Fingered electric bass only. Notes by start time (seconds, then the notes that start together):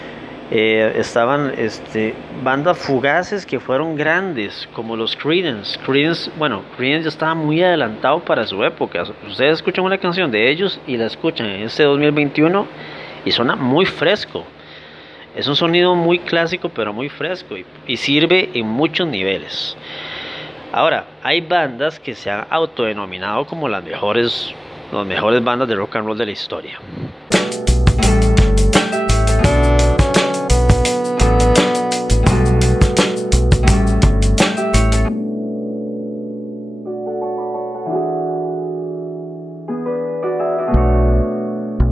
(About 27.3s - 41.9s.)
27.68 B1
28.03 A1
28.39 G1
29.09 A1
29.44 B1
30.50 B1
31.21 A1
32.11 A1
32.27 B1
33.33 B1
33.68 A1
34.03 G1
34.74 A1
40.74 B1
41.80 B1